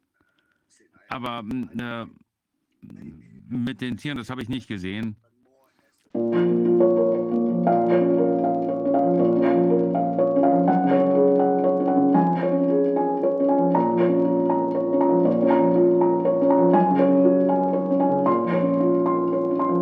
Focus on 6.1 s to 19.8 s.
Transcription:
<<
  \new Staff \with { instrumentName = "Felt piano" } { \time 3/4 \key bes \minor \tempo 4 = 119 << { r4 \tuplet 3/2 { r8 des''4 } r4 | f''4 r2 | r2. | ges''4 r2 |
aes''4 r2 | bes''4 r2 | r2. | aes''4 r2 |
c'''4 r2 | } \\ { r2. | r8 des''8 bes'8 f''8 des''8 f''8 | des''8 f''8 bes'8 f''8 des''8 f''8 | r8 des''8 aes'8 ges''8 des''8 ges''8 |
r8 des''8 aes'8 aes''8 des''8 aes''8 | r8 des''8 f'8 bes''8 des''8 bes''8 | des''8 bes''8 f'8 bes''8 des''8 bes''8 | r8 des''8 ges'8 aes''8 des''8 aes''8 |
r8 des''8 f'8 c'''8 des''8 c'''8 | } >> }
  \new Staff \with { instrumentName = "Felt piano" } { \clef bass \time 3/4 \key bes \minor \tuplet 3/2 { bes,8 f8 bes8 f'4 bes'8 des''8 bes8 f8 } | \tuplet 3/2 { bes,8 f8 des'8 } r4 \tuplet 3/2 { r8 des'8 f8 } | \tuplet 3/2 { bes,8 des'8 f8 } r4 \tuplet 3/2 { r8 des'8 f8 } | \tuplet 3/2 { ges,8 des8 des'8 } r4 \tuplet 3/2 { r8 des'8 des8 } |
\tuplet 3/2 { f,8 f8 des'8 } r4 \tuplet 3/2 { r8 des'8 f8 } | \tuplet 3/2 { bes,8 f8 des'8 } r4 \tuplet 3/2 { r8 des'8 f8 } | \tuplet 3/2 { bes,8 des'8 f8 } r4 \tuplet 3/2 { r8 des'8 f8 } | \tuplet 3/2 { ges,8 des8 des'8 } r4 \tuplet 3/2 { r8 des'8 des8 } |
\tuplet 3/2 { bes,8 f8 des'8 } r4 \tuplet 3/2 { r8 des'8 f8 } | }
>>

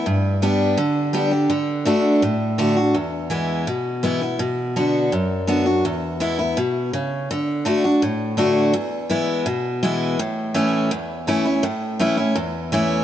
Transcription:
\new Staff \with { instrumentName = "Steel-string acoustic guitar" } { \time 4/4 \key a \major \tempo 4 = 166 << { r4 <g b d' g'>4 r4 <g b d' g'>8 <d' g'>8 | r4 <d a d' fis'>4 r4 <d a d' fis'>8 <d' fis'>8 | r4 <e gis b e'>4 r4 <e gis b e'>8 <b e'>8 | r4 <d b d' fis'>4 r4 <d b d' fis'>8 <d' fis'>8 |
r4 <e gis b e'>8 <b e'>8 r2 | r4 <d a d' fis'>8 <d' fis'>8 r4 <d a d' fis'>4 | r4 <e gis b e'>4 r4 <e gis b e'>4 | r4 <e a cis' e'>4 r4 <e a cis' e'>8 <cis' e'>8 |
r4 <e a cis' e'>8 <cis' e'>8 r4 <e a cis' e'>4 | } \\ { g,2 d2 | d2 a,2 | e,2 b,2 | b,2 fis,2 |
e,2 b,4 cis4 | d2 a,2 | e,2 b,2 | a,2 e,2 |
a,2 e,2 | } >> }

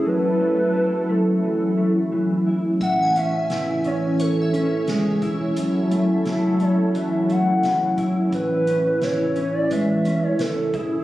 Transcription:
<<
  \new Staff \with { instrumentName = "Synth bell" } { \time 4/4 \key a \major \tempo 4 = 87 r1 | e''16 gis''4.~ gis''16 cis''16 e''4.~ e''16~ | e''8. r2. r16 | r1 | }
  \new Staff \with { instrumentName = "Soft synth lead" } { \time 4/4 \key a \major b'4. a'2 r8 | fis''8 e''4 cis''8 a'4 gis'8. r16 | r8 e''4 cis''8 e''8 fis''4 r8 | b'4 cis''8. d''16 e''8. cis''16 a'8 gis'8 | }
  \new Staff \with { instrumentName = "Analog synth pad" } { \time 4/4 \key a \major <fis cis' e' a'>1 | e1 | <fis e' a'>1 | e1 | }
  \new Staff \with { instrumentName = "Clean electric guitar" } { \time 4/4 \key a \major fis,8 a8 e'8 a8 e8 a8 e8 e'8 | a,8 cis'8 e'8 cis'4 cis'8 gis8 e'8 | fis,8 a8 e'8 a8 e8 a8 e8 e'8 | a,8 cis'8 e'8 cis'8 gis8 cis'4 e'8 | }
  \new Staff \with { instrumentName = "Sub bass" } { \clef bass \time 4/4 \key a \major r1 | a,,2~ a,,8 a,,4 e,,8 | fis,,8. gis,,8. fis,,4 fis,,4 gis,,8 | a,,2~ a,,8 a,,4 e,,8 | }
  \new DrumStaff \with { instrumentName = "Drums" } \drummode { \time 4/4 r4 r4 r4 r4 | <hh bd>8 hh8 <hh sn>8 hh8 hh8 hh8 <hh sn>8 <hh bd>8 | hh8 hh8 <hh sn>8 hh8 hh8 hh8 <hh sn>8 <hh bd>8 | <hh bd>8 hh8 <hh sn>8 hh8 hh8 hh8 <hh sn>8 <hh bd>8 | }
>>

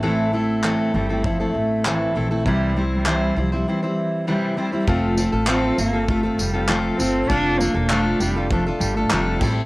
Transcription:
<<
  \new Staff \with { instrumentName = "Steel-string acoustic guitar" } { \time 4/4 \key f \major \tempo 4 = 99 <a, e a c' e' a'>8 <a c' e' a'>8 <a, e a c' e' a'>8 <a c' e' a'>16 <a c' e' a'>16 <a c' e' a'>16 <a c' e' a'>8. <a, e a c' e' a'>8 <a c' e' a'>16 <a c' e' a'>16 | <c e g c' e' c''>8 <g c' e' c''>8 <c e g c' e' c''>8 <g c' e' c''>16 <g c' e' c''>16 <g c' e' c''>16 <g c' e' c''>8. <c e g c' e' c''>8 <g c' e' c''>16 <g c' e' c''>16 | <f a c' f' a'>8 <a c' f' a'>16 <c' f' a'>16 <f a c' f' a'>8 <a c' f' a'>16 <c' f' a'>16 <a c' f' a'>16 <c' f' a'>8 <c' f' a'>16 <f a c' f' a'>8 <a c' f' a'>8 | <f a d' f' a'>8 <a d' f' a'>16 <d' f' a'>16 <f a d' f' a'>8 <a d' f' a'>16 <d' f' a'>16 <a d' f' a'>16 <d' f' a'>8 <d' f' a'>16 <f a d' f' a'>8 <a c' e' a'>8 | }
  \new Staff \with { instrumentName = "Cello" } { \clef bass \time 4/4 \key f \major a8 a4 g8 f8 a8 e8. r16 | g8 g16 g8. f8 e4 g8 g8 | a4 c'8 bes8 a8 g8 a8 c'8 | d'8 bes8 a8 g8 f8 g16 a16 g8 g8 | }
  \new Staff \with { instrumentName = "Upright bass" } { \clef bass \time 4/4 \key f \major a,,4. g,,4 a,,4 bes,,8 | c,4. c,8 r2 | f,,8. a,,8. g,,4 f,,4 g,,8 | f,,8. e,,8. f,,4 g,,8 f,,8 a,,8 | }
  \new DrumStaff \with { instrumentName = "Drums" } \drummode { \time 4/4 r4 hc4 bd4 hc4 | bd4 hc4 r4 r4 | bd8 tamb8 hc8 tamb8 bd8 tamb8 hc8 tamb8 | bd8 tamb8 hc8 tamb8 bd8 tamb8 hc8 <cymc bd tamb>8 | }
>>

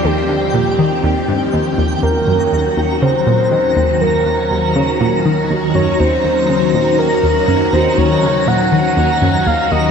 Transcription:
<<
  \new Staff \with { instrumentName = "Synth texture" } { \time 4/4 \key ees \major \tempo 4 = 121 g''1 | \key ees \dorian bes''1~ | bes''1~ | bes''1~ |
bes''1 | }
  \new Staff \with { instrumentName = "Soft synth lead" } { \time 4/4 \key ees \major g'2. r4 | \key ees \dorian bes'4. r8 c''2 | bes'2 r4. des''8 | c''2 bes'4. c''8 |
des''4 ges''2 f''8 ees''8 | }
  \new Staff \with { instrumentName = "String machine" } { \clef bass \time 4/4 \key ees \major <ees, ees f c' g'>1 | \key ees \dorian <ees, ees ges des' ges'>1~ | <ees, ees ges des' ges'>1~ | <ees, ees ges des' ges'>1~ |
<ees, ees ges des' ges'>1 | }
  \new Staff \with { instrumentName = "Synth arpeggio sound" } { \clef bass \time 4/4 \key ees \major ees,8 d8 bes,8 ees8 ees,8 g,8 ees,8 ees,8 | \key ees \dorian ees,8 ges,8 ees,8 ees,8 des8 bes,8 ees8 ees,8 | ges,8 ees,8 ees,8 des8 bes,8 ees8 ees,8 ges,8 | ees,8 ees,8 des8 bes,8 ees8 ees,8 ges,8 ees,8 |
ees,8 des8 bes,8 ees8 ees,8 ges,8 ees,8 ees,8 | }
>>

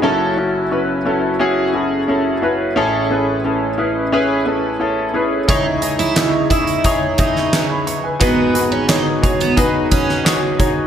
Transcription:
<<
  \new Staff \with { instrumentName = "Grand piano" } { \time 4/4 \key cis \minor \tempo 4 = 88 << { r1 | r1 | r2. <b' gis''>16 <dis'' b''>16 <e'' cis'''>16 <b' gis''>16~ | <b' gis''>16 r2. r8. | } \\ { <cis' e' fis' a'>8 <cis' e' fis' a'>8 <cis' e' fis' b'>8 <cis' e' fis' a'>8 <cis' e' fis' gis'>8 <cis' e' fis' a'>8 <cis' e' fis' a'>8 <cis' e' fis' b'>8 | <cis' e' gis' a'>8 <cis' e' gis' b'>8 <cis' e' gis' a'>8 <cis' e' gis' b'>8 <cis' e' gis' b'>8 <cis' e' gis' a'>8 <cis' e' gis' a'>8 <cis' e' gis' b'>8 | <dis' e' gis' cis''>8 <dis' e' gis' dis''>8 <dis' e' gis' e''>8 <dis' e' gis' e''>8 <dis' e' gis' cis''>8 <dis' e' gis' e''>8 r4 | <dis' fis' gis' b'>8 <dis' fis' gis' b'>8 <dis' fis' gis' cis''>8 <dis' fis' gis' cis''>8 <dis' fis' gis' b'>8 <dis' fis' gis' cis''>8 <dis' fis' gis' cis''>8 <dis' fis' gis' cis''>8 | } >> }
  \new Staff \with { instrumentName = "Grand piano" } { \clef bass \time 4/4 \key cis \minor <fis,, fis,>1 | <a,, a,>1 | <cis, cis>1 | <gis,, gis,>1 | }
  \new Staff \with { instrumentName = "Steel-string acoustic guitar" } { \time 4/4 \key cis \minor r1 | r1 | dis'16 r8 e'16 r8 e'8 r8 dis'8. r8. | b8 r16 cis'16 dis'16 r8 b16 r8 cis'8 r4 | }
  \new DrumStaff \with { instrumentName = "Drums" } \drummode { \time 4/4 r4 r4 r4 r4 | r4 r4 r4 r4 | <hh bd>8 hh16 hh16 <hc hh sn>8 <hh bd>16 hh16 <hh bd>8 <hh bd>16 sn16 <hc hh sn>8 hh8 | <hh bd>8 hh8 <hc hh sn>8 <hh bd>16 hh16 <hh bd>8 <hh bd>16 sn16 <hc hh sn>8 <hh bd>8 | }
>>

